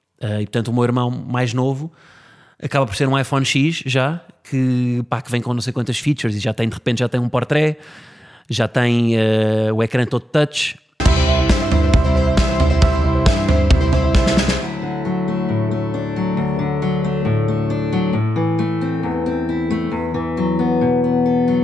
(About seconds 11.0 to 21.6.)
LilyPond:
<<
  \new Staff \with { instrumentName = "Upright piano" } { \time 4/4 \key d \mixolydian \tempo 4 = 135 e'16 c''16 e''16 e'16 c''16 e''16 e'16 c''16 e''16 e'16 c''16 e''16 e'16 c''16 e''16 e'16 | c''8 e'16 c''16 e''8 c''8 e'16 c''16 e''16 e'16 c''16 e''16 e'16 c''16 | r1 | r1 |
r1 | r1 | }
  \new Staff \with { instrumentName = "Grand piano" } { \time 4/4 \key d \mixolydian <g e' c'' e''>8. r16 <g e' c'' e''>8. r16 <g e' c'' e''>8. r16 <g e' c'' e''>8. r16 | <g e' c'' e''>8. r16 <g e' c'' e''>8. r16 <g e' c'' e''>8. r16 <g e' c'' e''>8. r16 | r1 | r1 |
r1 | r1 | }
  \new Staff \with { instrumentName = "Grand piano" } { \clef bass \time 4/4 \key d \mixolydian <c, c>1 | <c, c>1 | r1 | r1 |
r1 | r1 | }
  \new Staff \with { instrumentName = "Twelve-string acoustic guitar" } { \time 4/4 \key d \mixolydian <c e g c' e' c''>16 <g c' e' c''>8. <c e g c' e' c''>16 <g c' e' c''>16 <g c' e' c''>16 <g c' e' c''>8 <g c' e' c''>16 <g c' e' c''>8 <c e g c' e' c''>8 <g c' e' c''>16 <g c' e' c''>16 | <c e g c' e' c''>16 <g c' e' c''>8. <c e g c' e' c''>8 <g c' e' c''>8. <g c' e' c''>16 <g c' e' c''>8 <c e g c' e' c''>8 <g c' e' c''>16 <g c' e' c''>16 | r1 | r1 |
r1 | r1 | }
  \new Staff \with { instrumentName = "Steel-string acoustic guitar" } { \clef bass \time 4/4 \key d \mixolydian << { r1 | r1 | <d fis a e'>4 fis8 a4 a8 d'8 fis8~ | fis4 fis8 a4 a8 d'8 fis8 |
r4 a8 c'4 c'8 e'8 a8 | r4 fis8 b4 b8 a'8 fis8 | } \\ { r1 | r1 | d,8 d4. a,2 | d,8 d4. a,2 |
a,8 e4. e,2 | e,8 e4. b,2 | } >> }
  \new Staff \with { instrumentName = "Fingered electric bass" } { \clef bass \time 4/4 \key d \mixolydian c,8 c,8 g,4 c,2 | c,8 c,8 g,4 c,2 | r1 | r1 |
r1 | r1 | }
  \new DrumStaff \with { instrumentName = "Drums" } \drummode { \time 4/4 <cymc bd tomfh>4 <bd sn>8 tomfh8 <bd tomfh>4 <bd sn>8 tomfh8 | <bd tomfh>4 <bd sn>8 tomfh8 <bd tomfh>8 tomfh8 <bd sn>16 sn16 sn16 sn16 | r4 r4 r4 r4 | r4 r4 r4 r4 |
r4 r4 r4 r4 | r4 r4 r4 r4 | }
>>